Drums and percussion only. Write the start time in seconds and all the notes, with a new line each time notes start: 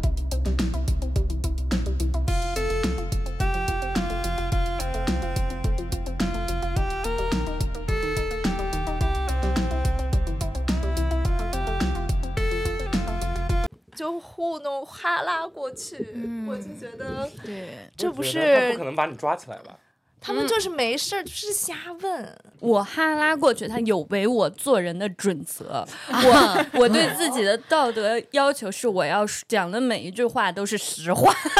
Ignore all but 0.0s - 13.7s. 0.03 kick, closed hi-hat
0.17 closed hi-hat
0.31 closed hi-hat
0.46 snare, closed hi-hat
0.59 snare, closed hi-hat
0.74 closed hi-hat
0.88 kick, closed hi-hat
1.02 closed hi-hat
1.16 kick, closed hi-hat
1.30 closed hi-hat
1.44 kick, closed hi-hat
1.58 closed hi-hat
1.72 snare, closed hi-hat
1.86 closed hi-hat
2.00 closed hi-hat
2.14 closed hi-hat
2.28 kick, closed hi-hat, crash
2.42 closed hi-hat
2.56 closed hi-hat
2.70 closed hi-hat
2.84 snare, closed hi-hat
2.98 closed hi-hat
3.12 kick, closed hi-hat
3.26 closed hi-hat
3.40 kick, closed hi-hat
3.54 closed hi-hat
3.68 kick, closed hi-hat
3.82 closed hi-hat
3.96 snare, closed hi-hat
4.10 closed hi-hat
4.24 closed hi-hat
4.38 closed hi-hat
4.52 kick, closed hi-hat
4.66 closed hi-hat
4.80 closed hi-hat
4.94 closed hi-hat
5.08 snare, closed hi-hat
5.22 closed hi-hat
5.36 kick, closed hi-hat
5.50 closed hi-hat
5.64 kick, closed hi-hat
5.78 closed hi-hat
5.92 kick, closed hi-hat
6.06 closed hi-hat
6.20 snare, closed hi-hat
6.34 closed hi-hat
6.48 closed hi-hat
6.62 closed hi-hat
6.76 kick, closed hi-hat
6.90 closed hi-hat
7.04 closed hi-hat
7.18 closed hi-hat
7.32 snare, closed hi-hat
7.47 closed hi-hat
7.61 kick, closed hi-hat
7.75 closed hi-hat
7.89 kick, closed hi-hat
8.03 closed hi-hat
8.17 kick, closed hi-hat
8.31 closed hi-hat
8.45 snare, closed hi-hat
8.59 closed hi-hat
8.73 closed hi-hat
8.87 closed hi-hat
9.01 kick, closed hi-hat
9.15 closed hi-hat
9.29 closed hi-hat
9.43 snare, closed hi-hat
9.57 snare, closed hi-hat
9.71 closed hi-hat
9.85 kick, closed hi-hat
9.99 closed hi-hat
10.13 kick, closed hi-hat
10.27 closed hi-hat
10.41 kick, closed hi-hat
10.55 closed hi-hat
10.69 snare, closed hi-hat
10.83 closed hi-hat
10.97 closed hi-hat
11.11 closed hi-hat
11.25 kick, closed hi-hat
11.39 closed hi-hat
11.53 closed hi-hat
11.67 closed hi-hat
11.81 snare, closed hi-hat
11.95 closed hi-hat
12.09 kick, closed hi-hat
12.23 closed hi-hat
12.37 kick, closed hi-hat
12.51 closed hi-hat
12.65 kick, closed hi-hat
12.80 closed hi-hat
12.94 snare, closed hi-hat
13.08 closed hi-hat
13.22 closed hi-hat
13.36 closed hi-hat
13.49 kick, closed hi-hat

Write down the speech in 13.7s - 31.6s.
就糊弄哈拉过去，嗯我就觉得对，这不是他不是可能把你抓起来吧？他们就是没事儿，就是瞎问。我哈拉过去，他有违我做人的准则。我我对自己的道德要求是，我要讲的每一句话都是实话。